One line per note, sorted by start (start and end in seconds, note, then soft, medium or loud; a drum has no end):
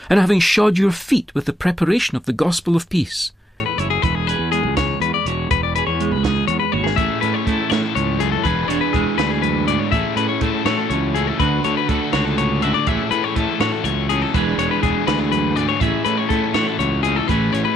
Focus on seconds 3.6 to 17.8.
3.60 4.04 E2 medium
3.60 4.01 A3 medium
3.60 3.80 E4 medium
3.60 4.29 G#4 medium
3.66 3.78 B4 medium
3.78 3.98 F#1 medium
3.78 5.27 E4 medium
3.78 3.90 C#5 medium
3.78 closed hi-hat medium
3.90 4.02 G#4 medium
4.02 4.33 E1 loud
4.02 5.01 E2 medium
4.02 4.15 B4 medium
4.02 kick loud
4.02 closed hi-hat medium
4.15 4.27 G#4 medium
4.27 5.78 G#4 medium
4.27 4.51 B4 medium
4.27 closed hi-hat medium
4.39 4.65 E2 medium
4.52 6.00 G#3 medium
4.52 4.76 G#4 medium
4.52 closed hi-hat medium
4.63 4.93 C#2 medium
4.77 5.01 C#5 medium
4.77 kick medium
4.77 snare loud
4.77 closed hi-hat loud
5.00 5.11 E2 loud
5.00 5.51 E2 medium
5.00 5.14 B4 medium
5.00 closed hi-hat medium
5.14 5.26 D5 medium
5.25 5.45 E1 medium
5.25 5.48 F#4 medium
5.25 5.51 C#5 medium
5.25 closed hi-hat medium
5.51 5.80 E1 loud
5.51 6.48 E2 medium
5.51 5.63 B4 medium
5.51 kick loud
5.51 closed hi-hat loud
5.63 5.75 D5 medium
5.75 6.96 G#4 medium
5.75 5.86 B4 medium
5.75 closed hi-hat medium
5.87 6.13 E2 medium
5.87 6.12 C#5 medium
6.00 6.95 G#3 medium
6.00 closed hi-hat medium
6.11 6.41 C#2 medium
6.11 6.23 B4 medium
6.23 6.47 G#4 medium
6.23 kick medium
6.23 snare loud
6.23 closed hi-hat medium
6.48 6.58 E2 medium
6.48 6.98 E2 medium
6.48 6.59 C#5 medium
6.48 closed hi-hat medium
6.60 6.72 B4 medium
6.72 6.93 G#1 loud
6.72 6.95 F#4 medium
6.72 6.85 C#5 medium
6.72 high tom medium
6.84 6.97 G#4 medium
6.84 snare medium
6.96 7.07 A1 loud
6.96 7.46 A2 medium
6.96 7.70 A2 medium
6.96 7.72 E3 medium
6.96 7.23 A3 medium
6.96 7.22 C#4 medium
6.96 7.22 E4 loud
6.96 8.45 G#4 medium
6.96 7.20 A4 medium
6.96 7.21 E5 medium
6.96 kick loud
6.96 closed hi-hat medium
7.21 7.32 A2 medium
7.21 7.44 A3 medium
7.21 8.42 C#4 medium
7.21 7.45 C#4 medium
7.21 7.46 E4 medium
7.21 7.47 A4 medium
7.21 7.34 B4 medium
7.21 closed hi-hat medium
7.34 7.46 C#5 medium
7.45 7.57 A2 medium
7.45 7.71 A3 medium
7.45 8.42 A3 medium
7.45 7.70 C#4 medium
7.45 7.70 E4 medium
7.45 8.72 E4 medium
7.45 7.70 A4 medium
7.45 7.69 A4 medium
7.45 kick medium
7.45 closed hi-hat medium
7.70 7.81 A2 loud
7.70 7.96 A2 medium
7.70 8.44 A2 medium
7.70 8.43 E3 medium
7.70 8.21 A3 medium
7.70 8.19 C#4 medium
7.70 8.20 E4 medium
7.70 8.17 A4 medium
7.70 7.82 C#5 medium
7.70 snare medium
7.70 closed hi-hat medium
7.82 7.95 A4 medium
7.95 8.35 C#2 medium
7.95 8.19 G#2 medium
7.95 8.20 C#5 medium
7.95 closed hi-hat medium
8.19 8.44 F#2 medium
8.19 8.44 A3 medium
8.19 8.43 C#4 medium
8.19 8.46 E4 medium
8.19 8.32 G#4 medium
8.19 8.43 A4 medium
8.19 closed hi-hat medium
8.32 8.45 A4 medium
8.43 8.64 E1 loud
8.43 9.17 E2 medium
8.43 8.91 E3 medium
8.43 8.70 B3 medium
8.43 8.68 D4 medium
8.43 9.89 G#4 medium
8.43 8.67 G#4 loud
8.43 8.68 B4 medium
8.43 kick loud
8.43 closed hi-hat medium
8.68 8.79 E1 medium
8.68 8.92 B3 medium
8.68 9.89 D4 medium
8.68 8.93 D4 medium
8.68 8.95 G#4 medium
8.68 8.80 C#5 medium
8.68 closed hi-hat medium
8.81 8.93 B4 medium
8.92 9.04 E1 medium
8.92 9.19 E3 medium
8.92 9.90 G#3 medium
8.92 9.18 B3 medium
8.92 9.17 D4 medium
8.92 9.90 E4 medium
8.92 9.18 G#4 medium
8.92 9.16 G#4 medium
8.92 kick medium
8.92 closed hi-hat medium
9.18 9.77 D2 loud
9.18 9.42 E2 medium
9.18 9.91 E3 medium
9.18 9.69 B3 medium
9.18 9.68 D4 medium
9.18 9.66 G#4 medium
9.18 9.30 B4 medium
9.18 snare loud
9.18 closed hi-hat medium
9.30 9.43 G#4 medium
9.42 9.67 F#2 medium
9.42 9.67 B4 medium
9.42 closed hi-hat medium
9.67 9.92 G#2 medium
9.67 9.92 B3 medium
9.67 9.91 D4 medium
9.67 9.90 G#4 medium
9.67 9.79 D5 medium
9.67 closed hi-hat medium
9.79 9.91 C#5 medium
9.92 10.02 A1 loud
9.92 10.41 A2 medium
9.92 10.90 A2 medium
9.92 10.41 E3 medium
9.92 10.18 A3 medium
9.92 10.18 C#4 loud
9.92 10.16 E4 loud
9.92 10.66 G#4 medium
9.92 10.16 A4 loud
9.92 10.16 E5 medium
9.92 kick loud
9.92 closed hi-hat medium
10.16 10.26 A2 medium
10.16 10.41 A3 medium
10.16 10.92 C#4 medium
10.16 10.41 C#4 medium
10.16 10.41 E4 medium
10.16 10.43 A4 medium
10.16 10.29 B4 medium
10.16 closed hi-hat medium
10.29 10.42 C#5 medium
10.41 10.51 A2 medium
10.41 10.67 A3 medium
10.41 11.39 A3 medium
10.41 10.66 C#4 medium
10.41 10.65 E4 medium
10.41 11.15 E4 medium
10.41 10.65 A4 medium
10.41 kick medium
10.41 closed hi-hat medium
10.65 10.75 A2 medium
10.65 11.39 A2 medium
10.65 11.37 E3 medium
10.65 11.18 A3 medium
10.65 11.17 C#4 medium
10.65 11.15 E4 medium
10.65 11.38 F#4 medium
10.65 11.15 A4 medium
10.65 10.78 C#5 medium
10.65 snare loud
10.65 closed hi-hat medium
10.78 10.90 A4 medium
10.90 11.29 C#2 medium
10.90 11.40 E2 medium
10.90 11.42 C#4 medium
10.90 11.14 C#5 medium
10.90 closed hi-hat medium
11.15 11.39 A3 medium
11.15 11.40 C#4 medium
11.15 11.37 E4 medium
11.15 11.39 E4 medium
11.15 11.27 G#4 medium
11.15 11.41 A4 medium
11.15 closed hi-hat medium
11.27 11.39 A4 medium
11.38 11.59 D2 loud
11.38 11.88 D3 medium
11.38 12.87 D3 medium
11.38 11.88 A3 medium
11.38 11.66 D4 medium
11.38 11.89 F#4 medium
11.38 11.65 F#4 medium
11.38 11.64 A4 medium
11.38 11.64 B4 medium
11.38 kick loud
11.38 closed hi-hat medium
11.64 11.74 D2 medium
11.64 11.89 D4 medium
11.64 11.90 F#4 medium
11.64 11.91 A4 medium
11.64 11.77 C#5 medium
11.64 closed hi-hat medium
11.77 11.88 B4 medium
11.88 11.99 D2 medium
11.88 12.15 A3 medium
11.88 12.84 A3 medium
11.88 12.15 D4 medium
11.88 12.13 F#4 medium
11.88 12.14 F#4 medium
11.88 12.12 A4 medium
11.88 kick medium
11.88 closed hi-hat medium
12.13 12.72 C#2 medium
12.13 12.87 D3 medium
12.13 12.87 A3 medium
12.13 12.64 D4 medium
12.13 12.62 F#4 medium
12.13 12.63 F#4 medium
12.13 12.61 A4 medium
12.13 12.25 C#5 medium
12.13 snare loud
12.13 closed hi-hat medium
12.25 12.38 A4 medium
12.37 12.86 A2 medium
12.37 12.62 C#5 medium
12.37 closed hi-hat medium
12.62 12.87 D4 medium
12.62 12.84 F#4 medium
12.62 12.86 F#4 medium
12.62 12.85 A4 medium
12.62 12.74 E5 medium
12.62 closed hi-hat medium
12.74 12.87 D5 medium
12.87 12.97 A1 loud
12.87 13.85 A2 medium
12.87 13.36 A2 medium
12.87 13.63 E3 medium
12.87 13.14 A3 medium
12.87 13.13 C#4 medium
12.87 13.12 E4 loud
12.87 13.61 G#4 medium
12.87 13.11 A4 loud
12.87 13.10 E5 medium
12.87 kick loud
12.87 closed hi-hat medium
13.11 13.21 A2 medium
13.11 13.35 A3 medium
13.11 13.36 C#4 medium
13.11 13.38 E4 medium
13.11 13.38 A4 medium
13.11 13.24 B4 medium
13.11 closed hi-hat medium
13.24 13.35 C#5 medium
13.35 13.46 A2 medium
13.35 14.34 E3 medium
13.35 13.61 A3 medium
13.35 14.10 C#4 medium
13.35 13.61 C#4 medium
13.35 13.61 E4 medium
13.35 13.60 A4 medium
13.35 kick medium
13.35 closed hi-hat medium
13.60 13.70 A2 loud
13.60 14.34 A2 medium
13.60 14.33 E3 medium
13.60 14.11 A3 medium
13.60 14.11 C#4 medium
13.60 14.10 E4 medium
13.60 14.31 F#4 medium
13.60 14.08 A4 medium
13.60 13.72 C#5 medium
13.60 snare loud
13.60 closed hi-hat medium
13.72 13.84 A4 medium
13.84 14.24 C#2 medium
13.84 14.32 E2 medium
13.84 14.09 C#5 medium
13.84 closed hi-hat medium
14.09 14.34 A3 medium
14.09 14.32 C#4 medium
14.09 14.34 C#4 medium
14.09 14.36 E4 medium
14.09 14.22 G#4 medium
14.09 14.33 A4 medium
14.09 closed hi-hat medium
14.22 14.34 A4 medium
14.34 14.54 E1 medium
14.34 15.05 E2 medium
14.34 14.82 E3 medium
14.34 14.83 E3 medium
14.34 14.58 G#3 medium
14.34 14.60 B3 loud
14.34 14.58 D4 medium
14.34 14.83 D4 medium
14.34 14.57 G#4 loud
14.34 15.82 G#4 medium
14.34 14.58 B4 medium
14.34 kick loud
14.34 closed hi-hat medium
14.58 14.68 E1 medium
14.58 15.85 G#3 medium
14.58 14.82 B3 medium
14.58 14.83 D4 medium
14.58 14.85 G#4 medium
14.58 14.71 C#5 medium
14.58 closed hi-hat medium
14.71 14.82 B4 medium
14.82 14.93 E1 medium
14.82 15.08 E3 medium
14.82 16.29 E3 medium
14.82 15.07 B3 medium
14.82 15.79 D4 medium
14.82 15.06 D4 medium
14.82 15.07 G#4 medium
14.82 15.05 G#4 medium
14.82 kick medium
14.82 closed hi-hat medium
15.06 15.67 D2 loud
15.06 15.31 E2 medium
15.06 15.80 E3 medium
15.06 15.57 B3 medium
15.06 15.56 D4 medium
15.06 15.55 G#4 medium
15.06 15.19 B4 medium
15.06 snare loud
15.06 closed hi-hat medium
15.19 15.31 G#4 medium
15.31 15.55 F#2 medium
15.31 15.56 B4 medium
15.31 closed hi-hat medium
15.55 15.81 G#2 medium
15.55 15.80 B3 medium
15.55 15.80 D4 medium
15.55 15.82 G#4 medium
15.55 15.68 D5 medium
15.55 closed hi-hat medium
15.69 15.80 C#5 medium
15.79 15.91 A1 loud
15.79 16.56 A2 medium
15.79 16.80 A2 medium
15.79 16.29 E3 medium
15.79 16.07 A3 medium
15.79 16.06 C#4 medium
15.79 16.04 E4 loud
15.79 16.56 G#4 medium
15.79 16.04 E5 medium
15.79 kick loud
15.79 closed hi-hat medium
16.05 16.16 A2 medium
16.05 16.31 A3 medium
16.05 16.32 C#4 medium
16.05 16.32 E4 medium
16.05 16.17 B4 medium
16.05 closed hi-hat medium
16.17 16.30 C#5 medium
16.29 16.40 A2 medium
16.29 17.75 E3 medium
16.29 16.55 E3 medium
16.29 16.54 A3 medium
16.29 17.06 C#4 medium
16.29 16.54 C#4 medium
16.29 16.54 A4 medium
16.29 kick medium
16.29 closed hi-hat medium
16.33 16.53 E4 medium
16.53 16.64 A2 loud
16.53 17.27 A2 medium
16.53 17.28 E3 medium
16.53 17.05 A3 medium
16.53 17.04 C#4 medium
16.53 17.02 E4 medium
16.53 17.27 F#4 medium
16.53 16.67 C#5 medium
16.53 snare medium
16.53 closed hi-hat medium
16.67 16.79 A4 medium
16.79 17.19 C#2 medium
16.79 17.29 E2 medium
16.79 17.03 C#5 medium
16.79 closed hi-hat medium
17.03 17.29 A3 medium
17.03 17.29 C#4 medium
17.03 17.30 E4 medium
17.03 17.16 G#4 medium
17.03 closed hi-hat medium
17.07 17.75 C#4 medium
17.16 17.28 A4 medium
17.27 17.49 A1 loud
17.27 17.75 A2 medium
17.27 17.75 E3 medium
17.27 17.53 A3 medium
17.27 17.52 C#4 medium
17.27 17.51 E4 loud
17.27 17.75 G#4 medium
17.27 17.53 B4 medium
17.27 kick medium
17.27 closed hi-hat medium
17.52 17.63 A1 medium
17.52 17.75 A3 medium
17.52 17.75 C#4 medium
17.52 17.75 E4 medium
17.52 17.64 C#5 medium
17.52 closed hi-hat medium
17.65 17.75 B4 medium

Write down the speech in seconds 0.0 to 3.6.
and having shod your feet with the preparation of the gospel of peace.